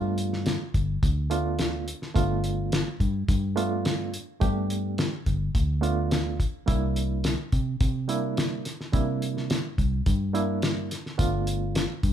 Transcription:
Already playing: G2 A3 B3 D4 F4
0.18 closed hi-hat
0.33 snare
0.46 snare, closed hi-hat
0.74 G1, kick, closed hi-hat
1.03 D2, kick, closed hi-hat
1.30 A3 B3 D4 F4, closed hi-hat
1.59 snare, closed hi-hat
1.88 closed hi-hat
2.02 snare
2.14 G1 A3 B3 D4 F4, kick, closed hi-hat
2.44 closed hi-hat
2.72 snare, closed hi-hat
3.00 G2, kick, closed hi-hat
3.29 G2, kick, closed hi-hat
3.56 A3 B3 D4 F4, closed hi-hat
3.85 snare, closed hi-hat
4.14 closed hi-hat
4.40 G2 A3 B3 D4 G4, kick, closed hi-hat
4.70 closed hi-hat
4.98 snare, closed hi-hat
5.26 G1, kick, closed hi-hat
5.55 D2, kick, closed hi-hat
5.81 A3 B3 D4 F4, closed hi-hat
6.11 snare, closed hi-hat
6.40 kick, closed hi-hat
6.66 C2 G3 A#3 D4 E4, kick, closed hi-hat
6.96 closed hi-hat
7.24 snare, closed hi-hat
7.52 C3, kick, closed hi-hat
7.81 C3, kick, closed hi-hat
8.08 G3 A#3 D4 E4, closed hi-hat
8.37 snare, closed hi-hat
8.65 snare, closed hi-hat
8.81 snare
8.92 C3 G3 A#3 D4 E4, kick, closed hi-hat
9.22 closed hi-hat
9.37 snare
9.50 snare, closed hi-hat
9.78 C2, kick, closed hi-hat
10.06 G2, kick, closed hi-hat
10.33 G3 A#3 D4 E4, closed hi-hat
10.62 snare, closed hi-hat
10.91 snare, closed hi-hat
11.06 snare
11.18 G1 A3 B3 D4 F4, kick, closed hi-hat
11.47 closed hi-hat
11.75 snare, closed hi-hat
12.03 G2, kick, closed hi-hat

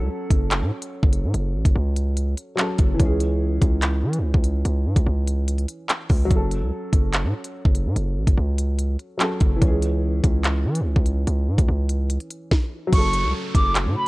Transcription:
Already playing: F#3 C#4 A4
0.31 F#1, kick, closed hi-hat
0.51 clap, closed hi-hat
0.62 A2
0.82 closed hi-hat
1.03 F#1, kick
1.13 closed hi-hat
1.24 A2
1.34 F#1, closed hi-hat
1.55 A1
1.65 F#1, kick, closed hi-hat
1.75 C#2
1.96 closed hi-hat
2.17 closed hi-hat
2.37 closed hi-hat
2.56 F#3 C#4, clap, closed hi-hat
2.61 A4
2.78 F#1, kick, closed hi-hat
2.94 E3
3.00 C#2 C#4, kick, closed hi-hat
3.05 G#4
3.20 closed hi-hat
3.62 C#2, kick, closed hi-hat
3.82 clap, closed hi-hat
4.03 E3
4.13 closed hi-hat
4.18 C#2
4.34 C#2, kick
4.44 closed hi-hat
4.65 C#2, closed hi-hat
4.86 G#2
4.96 C#2, kick, closed hi-hat
5.06 C#2
5.27 closed hi-hat
5.48 closed hi-hat
5.58 closed hi-hat
5.68 closed hi-hat
5.89 clap, closed hi-hat
6.09 C#2, kick, open hi-hat
6.25 F#3
6.31 F#1 C#4, kick, closed hi-hat
6.36 A4
6.51 closed hi-hat
6.62 C#2
6.93 F#1, kick, closed hi-hat
7.13 clap, closed hi-hat
7.24 A2
7.44 closed hi-hat
7.65 F#1, kick
7.75 closed hi-hat
7.86 A2
7.96 F#1, closed hi-hat
8.17 A1
8.27 F#1, kick, closed hi-hat
8.37 C#2
8.58 closed hi-hat
8.79 closed hi-hat
8.99 closed hi-hat
9.18 F#3 C#4, clap, closed hi-hat
9.23 A4
9.40 F#1, kick, closed hi-hat
9.56 E3
9.62 C#2 C#4, kick, closed hi-hat
9.67 G#4
9.82 closed hi-hat
10.24 C#2, kick, closed hi-hat
10.44 clap, closed hi-hat
10.65 E3
10.75 closed hi-hat
10.81 C#2
10.96 C#2, kick
11.06 closed hi-hat
11.27 C#2, closed hi-hat
11.48 G#2
11.58 C#2, kick, closed hi-hat
11.69 C#2
11.89 closed hi-hat
12.10 closed hi-hat
12.20 closed hi-hat
12.30 closed hi-hat
12.51 kick, snare
12.87 F#3
12.93 F#1 C#3 A3 C#4 F#4 C#6, kick, closed hi-hat, crash, downlifter
12.98 A4
13.13 closed hi-hat
13.24 C#2
13.55 F#1 D6, kick, closed hi-hat
13.75 clap, closed hi-hat
13.86 A2
13.96 B5

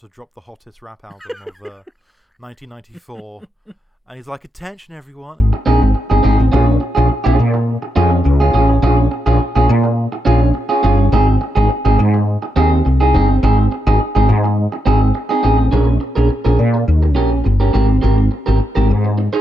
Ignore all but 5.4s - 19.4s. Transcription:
Already playing: G#1
5.53 muted clean electric guitar stroke
5.66 A#1 C4 D#4 G#4
5.81 G#1, muted clean electric guitar stroke
5.94 muted clean electric guitar stroke
6.10 G1 C4 D#4 G#4
6.23 G#1 C4 D#4 G#4
6.38 A1, muted clean electric guitar stroke
6.52 A#1 C#4 F4 G#4
6.67 muted clean electric guitar stroke
6.80 muted clean electric guitar stroke
6.95 A#1 C#4 F4 G#4
7.09 muted clean electric guitar stroke
7.24 A#1 C#4 F4 G#4
7.38 A#2, muted clean electric guitar stroke
7.54 muted clean electric guitar stroke
7.82 muted clean electric guitar stroke
7.96 F2 C#4 F4 G#4
8.12 muted clean electric guitar stroke
8.25 C#2, muted clean electric guitar stroke
8.40 C#4 F4 G#4
8.54 A1 C#4 F4 G#4
8.69 muted clean electric guitar stroke
8.82 A#1 C#4 F4 G#4
8.98 muted clean electric guitar stroke
9.11 muted clean electric guitar stroke
9.26 A#1 C#4 F4 G#4
9.40 muted clean electric guitar stroke
9.56 A#1 C#4 F4 G#4
9.69 A#2, muted clean electric guitar stroke
9.84 muted clean electric guitar stroke
10.12 muted clean electric guitar stroke
10.25 A#1 C#4 F4 G#4
10.41 muted clean electric guitar stroke
10.54 muted clean electric guitar stroke
10.69 C#4 F4 G#4
10.83 G1 C#4 F4 G#4
10.99 muted clean electric guitar stroke
11.12 G#1 C4 D#4 G#4
11.28 muted clean electric guitar stroke
11.41 muted clean electric guitar stroke
11.55 G#1 C4 D#4 G#4
11.70 muted clean electric guitar stroke
11.85 G#1 C4 D#4 G#4
11.99 G#2, muted clean electric guitar stroke
12.14 muted clean electric guitar stroke
12.42 muted clean electric guitar stroke
12.56 D#2 C4 D#4 G#4
12.71 muted clean electric guitar stroke
12.85 C2, muted clean electric guitar stroke
13.00 C4 D#4 G#4
13.14 G1 C4 D#4 G#4
13.30 muted clean electric guitar stroke
13.43 G#1 C4 D#4 G#4
13.58 muted clean electric guitar stroke
13.72 muted clean electric guitar stroke
13.87 G#1 C4 D#4 G#4
14.00 muted clean electric guitar stroke
14.15 G#1 C4 D#4 G#4
14.29 G#2, muted clean electric guitar stroke
14.44 muted clean electric guitar stroke
14.72 muted clean electric guitar stroke
14.86 G#1 C4 D#4 G#4
15.00 muted clean electric guitar stroke
15.15 muted clean electric guitar stroke
15.29 C4 D#4 G#4
15.43 A1 C4 D#4 G#4
15.58 muted clean electric guitar stroke
15.71 A#1 C#4 G#4 A#4
15.87 muted clean electric guitar stroke
16.00 muted clean electric guitar stroke
16.15 A#1 C#4 G#4 A#4
16.29 muted clean electric guitar stroke
16.45 A#1 C#4 G#4 A#4
16.59 A#2, muted clean electric guitar stroke
16.74 muted clean electric guitar stroke
16.88 D#2
17.03 muted clean electric guitar stroke
17.15 A#1 C#4 G4 A#4
17.31 muted clean electric guitar stroke
17.44 G1, muted clean electric guitar stroke
17.60 C#4 G4 A#4
17.73 G#1 C4 G4 A#4
17.88 muted clean electric guitar stroke
18.01 G#1 C4 G4 A#4
18.18 muted clean electric guitar stroke
18.31 muted clean electric guitar stroke
18.46 G#1 C4 G4 A#4
18.60 muted clean electric guitar stroke
18.75 G#1 C4 G4 A#4
18.89 G#2, muted clean electric guitar stroke
19.05 muted clean electric guitar stroke
19.18 muted clean electric guitar stroke
19.33 D#4 G#4 C5

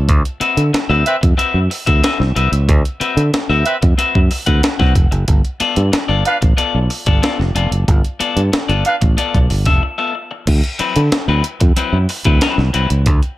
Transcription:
0.09 D2, kick, closed hi-hat
0.25 closed hi-hat
0.40 C4 F#4 B4 E5, muted fingered electric bass stroke, closed hi-hat
0.57 D3, closed hi-hat
0.73 muted clean electric guitar stroke, muted fingered electric bass stroke, snare, closed hi-hat
0.89 D2 C4 F#4 B4 E5
1.06 C4 B4 E5, muted clean electric guitar stroke, closed hi-hat
1.21 F2, muted clean electric guitar stroke, kick, closed hi-hat
1.37 C4 F#4 B4 E5, muted fingered electric bass stroke, closed hi-hat
1.54 F#2
1.70 muted clean electric guitar stroke, open hi-hat
1.86 D2 C4 F#4 B4 E5, kick, closed hi-hat
2.03 C4 F#4 B4 E5, snare, closed hi-hat
2.19 C2, muted clean electric guitar stroke, snare
2.36 C2 C4 F#4 B4 E5, closed hi-hat
2.52 C#2, muted clean electric guitar stroke, closed hi-hat
2.69 D2, kick, closed hi-hat
2.85 closed hi-hat
3.00 C4 F#4 B4 E5, muted fingered electric bass stroke, closed hi-hat
3.17 D3, closed hi-hat
3.33 muted fingered electric bass stroke, muted clean electric guitar stroke, snare, closed hi-hat
3.49 D2 C4 F#4 B4 E5
3.65 C4 B4 E5, muted clean electric guitar stroke, closed hi-hat
3.82 F2, muted clean electric guitar stroke, kick, closed hi-hat
3.98 C4 F#4 B4 E5, muted fingered electric bass stroke, closed hi-hat
4.15 F#2, kick
4.31 muted clean electric guitar stroke, open hi-hat
4.46 D2 C4 F#4 B4 F#5, kick, closed hi-hat
4.63 muted clean electric guitar stroke, snare, closed hi-hat
4.79 C2 C4 F#4 B4 F#5, kick, snare
4.95 F1, muted clean electric guitar stroke, kick, closed hi-hat
5.11 F#1, muted clean electric guitar stroke, closed hi-hat
5.28 G1, kick, closed hi-hat
5.45 closed hi-hat
5.60 B3 F4 A4 D5, muted fingered electric bass stroke, closed hi-hat
5.76 G2, closed hi-hat
5.92 muted clean electric guitar stroke, muted fingered electric bass stroke, snare, closed hi-hat
6.08 G1 B3 F4 A4 D5
6.25 D4 B4 F5, muted clean electric guitar stroke, closed hi-hat
6.41 A1, muted clean electric guitar stroke, kick, closed hi-hat
6.57 B3 F4 A4 D5, muted fingered electric bass stroke, closed hi-hat
6.75 B1
6.90 muted clean electric guitar stroke, open hi-hat
7.06 G1 B3 F4 A4 D5, kick, closed hi-hat
7.22 B3 F4 A4 D5, snare, closed hi-hat
7.39 F1, muted clean electric guitar stroke, snare
7.55 F1 B3 F4 A4 D5, closed hi-hat
7.71 F#1, muted clean electric guitar stroke, closed hi-hat
7.88 G1, kick, closed hi-hat
8.05 closed hi-hat
8.20 B3 F4 A4 D5, muted fingered electric bass stroke, closed hi-hat
8.36 G2, closed hi-hat
8.53 muted clean electric guitar stroke, muted fingered electric bass stroke, snare, closed hi-hat
8.69 G1 B3 F4 A4 D5, closed hi-hat
8.85 D4 B4 F5, muted clean electric guitar stroke, closed hi-hat
9.01 A1, muted clean electric guitar stroke, kick, closed hi-hat
9.17 B3 F4 A4 D5, closed hi-hat
9.35 B1, kick, closed hi-hat
9.50 G1, muted clean electric guitar stroke, open hi-hat
9.65 F1 B3 F4 A4 E5, kick, snare, closed hi-hat
9.82 muted clean electric guitar stroke
9.98 B3 F4 A4 E5
10.15 muted clean electric guitar stroke
10.31 muted clean electric guitar stroke
10.47 D2, kick, closed hi-hat, crash
10.64 closed hi-hat
10.79 F#3 C4 E4 B4, muted fingered electric bass stroke, closed hi-hat
10.96 D3, closed hi-hat
11.12 muted clean electric guitar stroke, muted fingered electric bass stroke, snare, closed hi-hat
11.28 D2 F#3 C4 E4 B4
11.44 muted clean electric guitar stroke, closed hi-hat
11.60 F2, muted clean electric guitar stroke, kick, closed hi-hat
11.76 F#3 C4 E4 B4, muted fingered electric bass stroke, closed hi-hat
11.93 F#2
12.09 muted clean electric guitar stroke, open hi-hat
12.24 D2 F#3 C4 E4 B4, kick, closed hi-hat
12.41 F#3 C4 E4 B4, snare, closed hi-hat
12.58 C2, muted clean electric guitar stroke, snare
12.74 C2 F#3 C4 E4 B4, closed hi-hat
12.90 C#2, muted clean electric guitar stroke, closed hi-hat
13.06 D2, kick, closed hi-hat
13.23 closed hi-hat

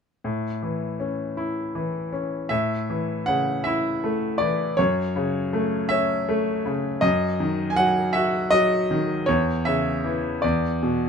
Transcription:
0.24 A2
0.63 E3
1.00 C#4
1.37 E4
1.75 E3
2.13 C#4
2.49 A2 E5
2.89 E3
3.26 C#3 F#5
3.64 E4 E5
4.04 A3
4.38 E3 D5
4.77 F#2 C#5
5.16 C#3
5.53 A3
5.89 C#4 E5
6.29 A3
6.66 C#3
7.01 F#2 D#5
7.40 D#3
7.70 G#5
7.76 F#3 F#5
8.13 F#4 E5
8.51 F#3 D#5
8.91 D#3
9.26 E2 C#5
9.65 C#3 E5
10.05 E3
10.42 E2 D5
10.83 B2

